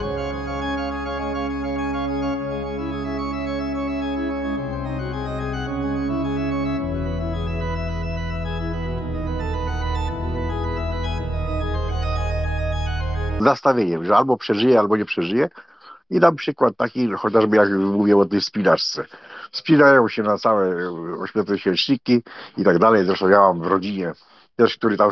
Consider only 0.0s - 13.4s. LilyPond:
<<
  \new Staff \with { instrumentName = "Pipe organ" } { \time 4/4 \key des \major \tempo 4 = 108 << { des''16 <des'' f''>16 aes'16 <des'' f''>16 aes''16 <des'' f''>16 aes'16 <des'' f''>16 des''16 <des'' f''>16 aes'16 <des'' f''>16 aes''16 <des'' f''>16 aes'16 <des'' f''>16 | \key cis \minor r4 r16 e''16 r2 r8 | r4. r16 fis''16 r4 r16 e''16 r8 | r4 r16 e''16 r2 r8 |
r4. r16 a''16 r4. r16 gis''16 | \key aes \mixolydian r4. r16 aes''16 r2 | } \\ { des4 des'16 r8 des'16 aes16 r8. des'16 r8 des'16 | cis16 gis16 cis'16 e'16 gis'16 r16 cis''16 e''16 cis''16 e''16 cis''16 e''16 gis'16 e'16 cis'16 gis16 | bis,16 bis16 dis'16 fis'16 gis'16 dis''16 gis'16 r16 cis16 gis16 cis'16 e'16 gis'16 r16 cis''16 e''16 | e,16 b,16 b16 e'16 gis'16 r16 b'16 e''16 b'16 e''16 b'16 e''16 gis'16 e'16 b16 b,16 |
dis,16 dis16 b16 a'16 b'16 fis''16 b'16 r16 e,16 b,16 b16 gis'16 b'16 e''16 b'16 r16 | ees,16 ees16 ees'16 aes'16 c''16 ges''16 ees''16 r16 ees''16 aes''16 ees''16 aes''16 ges''16 c''16 aes'16 ees16 | } >> }
  \new Staff \with { instrumentName = "Pipe organ" } { \clef bass \time 4/4 \key des \major des,1 | \key cis \minor cis,1 | bis,,2 cis,2 | e,,1 |
dis,,2 e,,2 | \key aes \mixolydian ees,,1 | }
>>